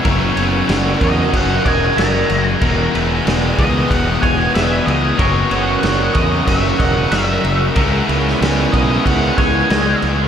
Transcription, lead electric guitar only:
X:1
M:4/4
L:1/16
Q:1/4=93
K:F#mix
V:1 name="Lead electric guitar"
z6 d2 f2 g2 a3 z | z6 d2 f2 g2 e2 d2 | c2 f4 d2 e2 f2 e3 z | z6 d2 f2 g4 z2 |]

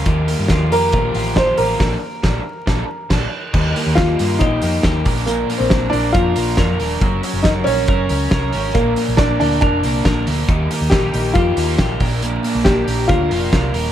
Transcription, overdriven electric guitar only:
X:1
M:4/4
L:1/8
Q:1/4=138
K:Bb
V:1 name="Overdriven electric guitar"
[E,F,B,FG] [B,FG] [E,F,B,FG] [B,FG] [F,B,FG] [B,FG] [E,F,B,FG] [B,FG] | [B,,D,F,B,DA] z [B,,D,F,B,DA] z [F,B,DA] z [B,,D,F,B,DA] z | [E,G,B,EG] [B,EG] [E,G,B,EG] [B,EG] [G,B,EG] [B,EG] [E,G,B,EG] [F,B,DB] | [B,,D,F,B,DB] [F,B,DB] [B,,D,F,B,DB] [F,B,DB] [F,B,DB] [F,B,DB] [B,,D,F,B,DB] [F,B,DB] |
[_G,_D_GB] [DGB] [G,DGB] [DGB] [G,DGB] [DGB] [G,DGB] [DGB] | [B,,D,F,B,DB] [F,B,DB] [B,,D,F,B,DB] [F,B,DB] [F,B,DB] [F,B,DB] [B,,D,F,B,DB] [F,B,DB] | [E,G,B,EG] [B,EG] [E,G,B,EG] [B,EG] [G,B,EG] [B,EG] [E,G,B,EG] [F,B,DB] | [B,,D,F,B,DB] [F,B,DB] [B,,D,F,B,DB] [F,B,DB] [F,B,DB] [F,B,DB] [B,,D,F,B,DB] [F,B,DB] |]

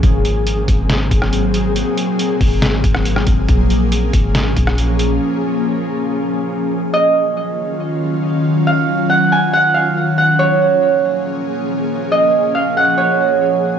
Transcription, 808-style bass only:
X:1
M:4/4
L:1/16
Q:1/4=139
K:Ebdor
V:1 name="808-style bass" clef=bass
A,,,6 A,,,4 A,,,6- | A,,, z4 z A,,,4 A,,,4 A,,,2 | B,,,6 A,,,4 B,,,6 | z16 |
z16 | z16 | z16 | z16 |]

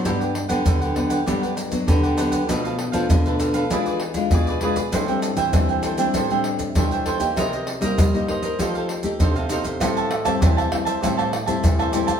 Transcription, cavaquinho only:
X:1
M:4/4
L:1/16
Q:1/4=98
K:Ador
V:1 name="Cavaquinho"
[DGBf] [GBf] z [GBf]2 [GBf] [DGBf] [GBf] [DGBf] [GBf] z2 [DGBf] [GBf] [DGBf] [GBf] | [DAB=f] [ABf] z [ABf]2 [ABf] [DABf] [ABf] [E^GBd] [GBd] z2 [EGBd] [GBd] [EGBd] [GBd] | [Aceg] [ceg] z [ceg]2 [ceg] [Aceg] [ceg] [Aceg] [ceg] z2 [Aceg] [ceg] [Aceg] [ceg] | [_E_Bc_e] [Bce] z [Bce]2 [Bce] [EBce] [Bce] [EAc=f] [Acf] z2 [EAcf] [Acf] [EAcf] [Acf] |
[Gcea] [cea]2 [cea] [Gcea] [cea] z [cea] [Gcea] [cea] z [cea]2 [cea] [Gcea] [cea] |]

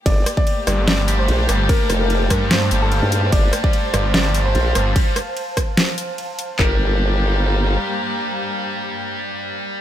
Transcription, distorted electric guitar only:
X:1
M:4/4
L:1/8
Q:"Swing 16ths" 1/4=147
K:Gm
V:1 name="Distorted electric guitar"
z4 z [G,DG]3- | [G,DG]4- [G,DG] [G,DG]3- | [G,DG]4- [G,DG] [G,DG]3- | [G,DG] z6 z |
[G,DG]8- | [G,DG]8 |]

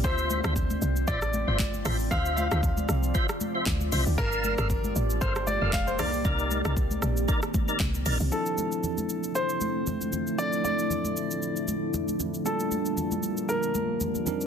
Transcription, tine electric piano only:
X:1
M:4/4
L:1/8
Q:"Swing 16ths" 1/4=116
K:Dm
V:1 name="Tine electric piano"
z8 | z8 | z8 | z8 |
[F,CDEA]8 | [F,CDEA]8 | [G,B,DFa]6- [G,B,DFa] [G,CD_EB] |]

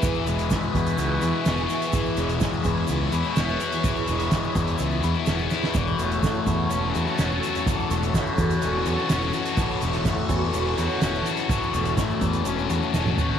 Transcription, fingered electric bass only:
X:1
M:4/4
L:1/16
Q:1/4=126
K:F#dor
V:1 name="Fingered electric bass" clef=bass
z2 E,,,2 z2 E,,2 C,,2 E,, z E,,,2 z2 | z2 E,,,2 z2 E,,2 C,,2 E,, z E,,,2 z2 | z2 E,,,2 z2 E,,2 C,,2 E,, z E,,,2 z2 | E,,,2 E,,,2 z2 E,,2 E,,,2 E,, z E,,,2 z2 |
z2 E,,,2 z2 E,,2 E,,,2 E,, z E,,,2 z2 | z2 E,,,2 z2 E,,2 E,,,2 E,, z E,,,2 z2 | z2 E,,,2 z2 E,,2 E,,,2 E,, z E,,,2 z2 |]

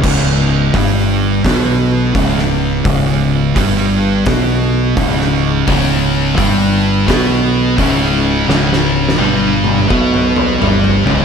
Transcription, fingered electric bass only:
X:1
M:4/4
L:1/8
Q:"Swing" 1/4=85
K:Bmix
V:1 name="Fingered electric bass" clef=bass
C,,,2 =G,,,2 B,,,2 C,,,2 | C,,,2 =G,,,2 B,,,2 C,,,2 | C,,,2 =G,,,2 B,,,2 C,,,2 | C,,,2 =G,,,2 B,,,2 G,,, C,,, |]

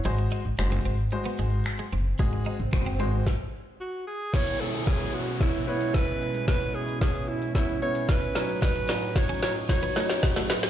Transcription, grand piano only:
X:1
M:4/4
L:1/8
Q:1/4=112
K:C#m
V:1 name="Grand piano"
[G,F^B] z [G,FB] z [G,FB]3 z | [G,FG] z [G,F^B] [G,FB] z4 | [B,Ec] z [B,Ec] z [B,Ec] [B,EB]2 z | [B,Ec] z [B,Ec] z [B,Ec] [B,Ec]2 [F,Dc]- |
[F,Dc] z [F,Dc] z [F,Dc] [F,Dc]2 z |]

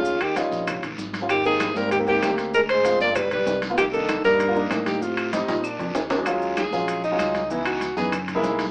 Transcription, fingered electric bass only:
X:1
M:4/4
L:1/8
Q:1/4=193
K:Eblyd
V:1 name="Fingered electric bass" clef=bass
E,,3 B,,,2 A,,, _A,,,2- | _A,,,3 _A,,3 D,,2- | D,,3 G,,,2 =B,,, C,,2- | C,,3 G,,3 A,,2- |
A,,3 B,,2 F,, E,,2- | [K:Ebm] E,,3 B,,,3 D,,2- | D,,3 G,,3 C,,2 |]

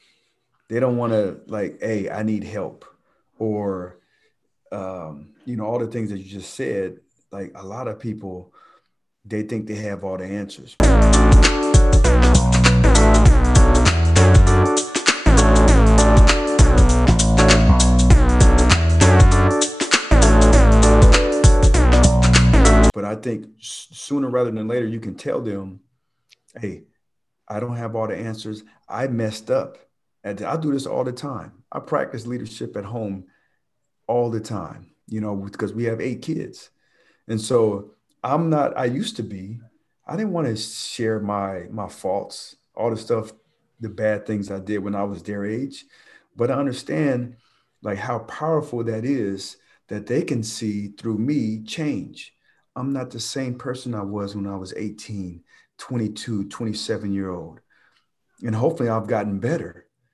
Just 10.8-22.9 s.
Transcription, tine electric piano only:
X:1
M:4/4
L:1/16
Q:"Swing 16ths" 1/4=99
K:Bm
V:1 name="Tine electric piano"
z2 [DFAd]4 [DFAc] z6 z [DFAe] z | z2 [DFAc] z3 [DFAc] z [DFAd]2 z4 [DFAc]2 | z2 [DFAd]4 [DFAc] z4 [DFAc] z4 | z2 [DFAc] z3 [DFAc] z [DFAd]2 z4 [DFAc]2 |
z2 [DFAd]4 [DFAc] z6 z [DFAe] z |]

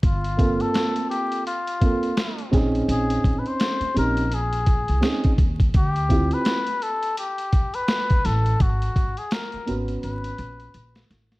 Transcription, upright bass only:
X:1
M:4/4
L:1/16
Q:"Swing 16ths" 1/4=84
K:Bb
V:1 name="Upright bass" clef=bass
G,,,4 z8 z2 B,,,2 | B,,,2 B,,, z3 B,,,4- B,,, C,, z2 E,,2 | D,,4 z8 z2 A,,,2 | _A,,,2 A,,, z3 A,,,2 A,,,2 B,,,2 B,,,2 =A,,,2 |]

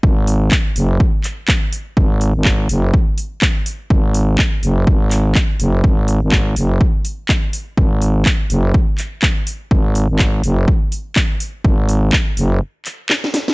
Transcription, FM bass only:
X:1
M:4/4
L:1/16
Q:"Swing 16ths" 1/4=124
K:F#dor
V:1 name="FM bass" clef=bass
G,,,4 z2 F,,,2 z8 | G,,,3 G,,,3 F,,,2 z8 | G,,,4 z2 F,,,2 G,,,4 z2 F,,,2 | G,,,3 G,,,3 F,,,2 z8 |
G,,,4 z2 F,,,2 z8 | G,,,3 G,,,3 F,,,2 z8 | G,,,4 z2 F,,,2 z8 |]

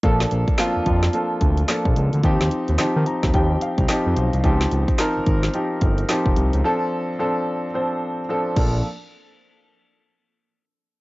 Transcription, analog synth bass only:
X:1
M:4/4
L:1/16
Q:"Swing 16ths" 1/4=109
K:Bb
V:1 name="Analog synth bass" clef=bass
B,,,2 B,,, z2 F,, F,,2 z2 D,,2 z B,,, _D,, =D,, | E,, E,, z E,, E, E, z E,, E,,2 z C,, z F,, _C,, =C,, | _D,,2 D,, z2 _A,,, A,,,2 z2 G,,,2 z F,,, C,, D,, | z12 z2 B,,,2 |
z16 |]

